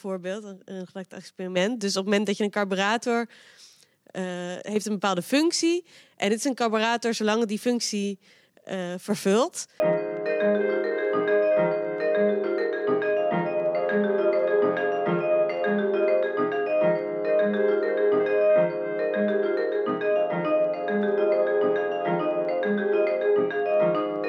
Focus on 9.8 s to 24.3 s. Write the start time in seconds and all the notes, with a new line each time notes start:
Already playing: G#2
9.82 D#3 F4
9.97 C5
10.26 A#4 C5 D#5
10.40 G#3 G#4
10.55 G4
10.59 C5
10.69 F4 C5
10.84 A#4
10.90 C5
10.98 G#4
11.13 C3 D#4
11.20 C5
11.28 G#4 D#5
11.42 D#5
11.50 C5
11.56 D#3 F4
11.71 C5
11.81 C5
12.00 A#4 D#5
12.11 G#3 G#4 C5
12.29 G4
12.41 F4 C5
12.58 A#4
12.72 G#4 C5
12.87 C3 D#4
13.02 G#4 D#5
13.16 F2 G#4 F5
13.31 D#3 F4
13.46 G#4 D#5
13.75 G#4 C5 F5
13.89 G#3 G#4
14.04 G4 G#4
14.18 F4 D#5
14.33 C5
14.38 G#4
14.47 G#4
14.62 C3 D#4
14.68 G#4
14.77 G#4 F5
14.92 F5
15.00 G#4
15.06 D#3 F4
15.20 D#5
15.30 G#4
15.49 C5 F5
15.61 G#4
15.65 G#3
15.78 G4
15.91 F4 G#4 D#5
16.08 C5
16.22 G#4
16.37 C3 D#4
16.52 G#4 F5
16.66 G#2 C5 D#5
16.81 D#3 F4
16.95 C5
17.25 A#4 C5 D#5
17.39 G#3 G#4
17.54 G4 G#4 C5
17.68 F4 C5
17.83 A#4
17.88 C5
17.97 G#4
18.12 C3 D#4
18.19 C5
18.26 G#4 D#5
18.41 D#5
18.49 C5
18.55 D#3 F4
18.70 C5
18.79 C5
18.99 A#4 D#5
19.09 C5
19.14 G#3 G#4
19.28 G4 G#4
19.40 F4 C5
19.57 A#4
19.70 G#4 C5
19.86 C3 D#4
20.01 G#4 D#5
20.16 F2 G#4 F5
20.30 D#3 F4
20.45 D#4 G#4 D#5
20.74 G#4 C5 F5
20.88 G#3 G#4
21.03 G4 G#4
21.17 F4 D#5
21.32 C5
21.38 G#4
21.47 G#4
21.61 C3 D#4
21.68 G#4
21.76 G#4 F5
21.92 F5
21.99 G#4
22.05 D#3 F4
22.19 D#4 D#5
22.28 G#4
22.49 C5 F5
22.59 G#4
22.63 G#3
22.78 G4 G#4
22.90 F4 G#4 D#5
23.07 C5
23.21 G#4
23.36 C3 D#4
23.51 G#4 F5
23.65 G#2 F4 D#5
23.80 D#3 F4
23.95 D#4 F4 C5
24.24 F4 A#4 D#5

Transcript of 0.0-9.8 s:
voorbeeld, een, een experiment. Dus op het moment dat je een carburator. Uh, heeft een bepaalde functie. En dit is een carburator zolang het die functie uh, vervult.